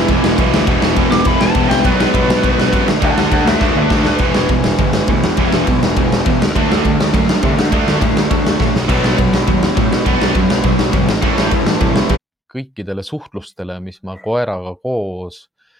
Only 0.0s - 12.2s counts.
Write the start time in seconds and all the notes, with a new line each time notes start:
Already playing: E2 B2 E3
0.08 E1 E2 B2 E3, kick, ride
0.24 E1, snare
0.38 B1 E2 B2 E3, kick, ride
0.53 D2, snare
0.67 E1 E2 B2 E3, kick, ride
0.82 E1, snare
0.96 E1 E2 B2 E3, kick, ride
1.11 E1 D6, snare
1.25 E1 E2 B2 E3 B5, kick, ride
1.40 E1 A5, snare
1.55 E1 E2 B2 E3, kick, ride
1.69 C2 G5, snare
1.84 B1 B2 F#3 B3 B4, kick, ride
2.00 B4, snare
2.14 B1 B2 F#3 B3, kick, ride
2.28 B1, snare
2.43 B1 B2 F#3 B3, kick, ride
2.57 B1, snare
2.72 F#2 B2 F#3 B3, kick, ride
2.86 D2 D3 A3, snare
2.90 D4
3.02 D2 D3 A3 D4 F#5, kick, ride
3.06 A5
3.15 D2 F#5, snare
3.20 A5
3.32 D2 D3 A3 D4 F#5 A5, kick, ride
3.45 D2 B4 E5, snare
3.61 D2 D3 A3 D4 B4 E5, kick, snare
3.75 D2 B4 E5
3.90 D2 D3 A3 D4 B4 D5, kick, snare
4.04 D2 B4, snare
4.19 E1 E2 B2 E3, kick, ride
4.34 E1, snare
4.49 E1 E2 B2 E3, kick, ride
4.64 E1, snare
4.78 G1 E2 B2 E3, kick, ride
4.93 snare
5.08 D2 E2 B2 E3, kick, ride
5.23 E2, snare
5.37 E1 E2 B2 E3, kick, ride
5.52 E1, snare
5.65 B1 E2 B2 E3, kick, ride
5.83 E1, snare
5.97 E1 E2 B2 E3, kick, ride
6.11 E1, snare
6.25 E1 E2 B2 E3, kick, ride
6.40 D2, snare
6.55 D2 D3 A3 D4, kick, ride
6.70 D2, snare
6.84 D2 D3 A3 D4, kick, ride
7.00 D2, snare
7.14 F#2 D3 A3 D4, kick, ride
7.29 snare
7.43 C3 D3 A3 D4, kick, ride
7.57 D3, snare
7.72 D2 D3 A3 D4, kick, ride
7.87 D2, snare
8.01 A2 D3 A3 D4, kick, ride
8.15 D2, snare
8.31 D2 D3 A3 D4, kick, ride
8.45 D2, snare
8.59 A#1 D3 A3 D4, kick, snare
8.75 B1, snare
8.88 B1 B2 F#3 B3, kick, ride, crash
9.03 B1, snare
9.17 B1 B2 F#3 B3, kick, ride
9.32 B1, snare
9.47 D#2 B2 F#3 B3, kick, ride
9.63 snare
9.76 A2 B2 F#3 B3, kick, ride
9.91 B2, snare
10.06 B1 B2 F#3 B3, kick, ride
10.22 B1, snare
10.34 F#2 B2 F#3 B3, kick, ride
10.50 B1, snare
10.63 B1 B2 F#3 B3, kick, ride
10.79 B1, snare
10.92 G1 B2 F#3 B3, kick, ride
11.08 A1, snare
11.22 A1 A2 E3 A3, kick, ride
11.38 A1, snare
11.51 A1 A2 E3 A3, kick, ride
11.66 A1, snare
11.80 C2 A2 E3 A3, kick, ride
11.96 snare
12.09 G2 A2 E3 A3, kick, ride